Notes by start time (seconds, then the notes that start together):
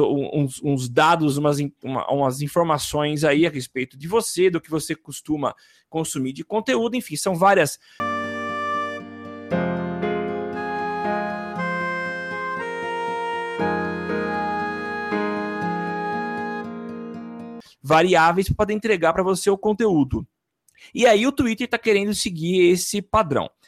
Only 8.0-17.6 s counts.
Already playing: G2 D3 A#3 D4 G4 C5 D5 D6
8.00 A#3
8.24 G4
8.49 A#3
8.74 D4
9.00 A#3
9.25 D4
9.50 F2 C3 F3 G#3 F4 G#4 C5
9.77 F4
10.02 G#3 C4 F4 G#4
10.28 G#4
10.53 C4 G#4 G#5
10.79 F4
11.04 G#3 C4 F4 D#5
11.30 F4
11.55 F3 G#4 C5 C6
11.80 F4
12.06 C4
12.31 G#4
12.57 C4 A#4 A#5
12.82 F4
13.08 C4
13.33 F4
13.58 F2 F3 G#3 D#4 G#4 A#4 G#5
13.85 D#4
14.09 G#3 A#3 D#4 A#4
14.34 G#4
14.60 A#3
14.85 D#4
15.11 G#3 A#3 D#4 G#4
15.36 D#4
15.61 F3 G#4
15.87 D#4
16.12 A#3
16.37 G#4
16.64 A#3
16.89 D#4
17.14 A#3
17.39 D#4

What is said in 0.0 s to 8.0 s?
uns, uns, dados, umas, uma, umas informações aí a respeito de você, do que você costuma consumir de conteúdo, enfim, são várias